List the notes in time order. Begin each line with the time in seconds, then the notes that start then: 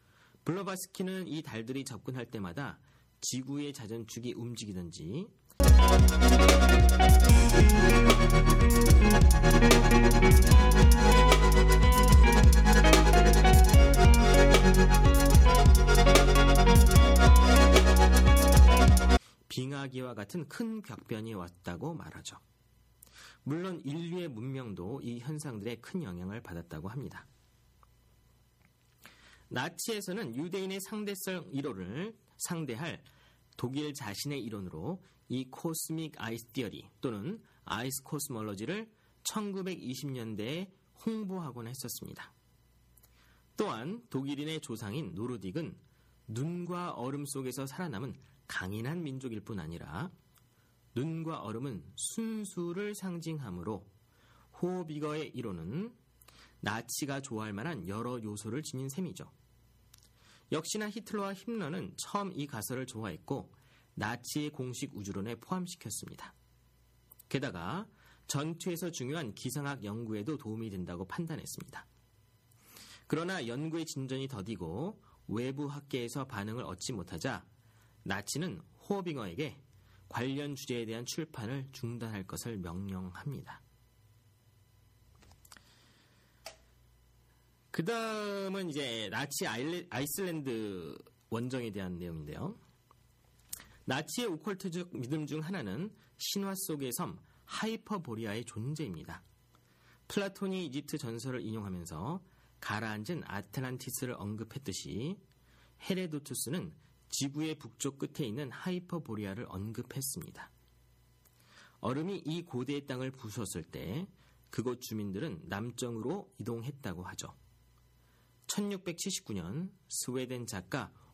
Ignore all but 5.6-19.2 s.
Already playing: B1 B3 F#4 A#4 C#5 D#5 G#5
5.64 closed hi-hat
5.68 kick, closed hi-hat
5.79 B3 F#4 A#4 B4 C#5 D#5 F5
5.88 closed hi-hat
5.99 kick
6.08 closed hi-hat
6.28 B3 F#4 A#4 C#5 D#5 F5, closed hi-hat
6.39 C#4 C#5
6.49 snare, closed hi-hat
6.69 F4 F5, closed hi-hat
6.80 kick
6.89 closed hi-hat
7.00 F#4 F#5
7.09 kick, open hi-hat
7.14 closed hi-hat
7.20 closed hi-hat
7.24 closed hi-hat
7.29 D#1 D#3 A#3 F4 F#4 A#4 C#5 G#5, kick, closed hi-hat, crash
7.49 closed hi-hat
7.60 G#3 G#4, kick
7.69 closed hi-hat
7.90 D#3 A#3 F4 F#4 A#4 C#5 C#6, closed hi-hat
8.10 snare, closed hi-hat
8.30 closed hi-hat
8.50 closed hi-hat
8.61 A#3 A#4, kick
8.70 open hi-hat
8.76 closed hi-hat
8.81 closed hi-hat
8.86 closed hi-hat
8.90 kick, closed hi-hat
9.01 D#3 G#3 A#3 F4 F#4 G#4 C#5 G#5
9.10 closed hi-hat
9.21 kick
9.31 closed hi-hat
9.51 D#3 A#3 F4 F#4 C#5 G#5, closed hi-hat
9.62 A#3 A#4
9.71 snare, closed hi-hat
9.91 A#3 A#4, closed hi-hat
10.11 closed hi-hat
10.22 F#3 F#4
10.31 kick, open hi-hat
10.37 closed hi-hat
10.42 closed hi-hat
10.47 closed hi-hat
10.51 G#1 G#3 B3 F#4 A#4 B4 G#5, kick, closed hi-hat
10.71 closed hi-hat
10.82 A#3 A#4, kick
10.92 closed hi-hat
11.12 G#3 B3 F#4 A#4 B4 B5, closed hi-hat
11.32 snare, closed hi-hat
11.52 closed hi-hat
11.72 closed hi-hat
11.83 B3 B4, kick
11.92 open hi-hat
11.98 closed hi-hat
12.03 closed hi-hat
12.08 closed hi-hat
12.12 kick, closed hi-hat
12.23 G#3 A#3 F#4 A#4 B4 G#5
12.33 closed hi-hat
12.44 kick
12.53 closed hi-hat
12.73 G#3 F#4 A#4 B4 G#5, closed hi-hat
12.84 D#4 D#5
12.93 snare, closed hi-hat
13.13 F4 F5, closed hi-hat
13.33 closed hi-hat
13.44 F#4 F#5
13.53 kick, open hi-hat
13.59 closed hi-hat
13.64 closed hi-hat
13.69 closed hi-hat
13.73 F#1 F#3 C#4 F#4 G#4 A#4 C#5 F5, kick, closed hi-hat
13.94 closed hi-hat
14.05 A#3 A#4, kick
14.14 closed hi-hat
14.34 F#3 C#4 F#4 G#4 A#4 C#5 G#5, closed hi-hat
14.54 snare, closed hi-hat
14.74 closed hi-hat
14.94 closed hi-hat
15.05 C#4 C#5, kick
15.14 open hi-hat
15.20 closed hi-hat
15.26 closed hi-hat
15.30 closed hi-hat
15.35 kick, closed hi-hat
15.45 F#3 B3 F#4 G#4 A#4 B4 F5
15.55 closed hi-hat
15.66 kick
15.75 closed hi-hat
15.95 F#3 F#4 G#4 A#4 F5, closed hi-hat
16.06 C#4 C#5
16.15 snare, closed hi-hat
16.35 C#4 C#5, closed hi-hat
16.55 closed hi-hat
16.66 A#3 A#4
16.75 kick, open hi-hat
16.81 closed hi-hat
16.86 closed hi-hat
16.91 closed hi-hat
16.96 B1 B3 C#4 F#4 A#4 C#5 D#5 F5, kick, closed hi-hat
17.16 closed hi-hat
17.27 B3 B4, kick
17.36 closed hi-hat
17.56 B3 C#4 F#4 A#4 C#5 D#5 G#5, closed hi-hat
17.76 snare, closed hi-hat
17.96 closed hi-hat
18.17 closed hi-hat
18.27 C#4 C#5, kick
18.37 open hi-hat
18.42 closed hi-hat
18.48 closed hi-hat
18.52 closed hi-hat
18.57 kick, closed hi-hat
18.68 B3 F#4 A#4 B4 C#5 D#5 F5
18.77 closed hi-hat
18.88 kick
18.97 closed hi-hat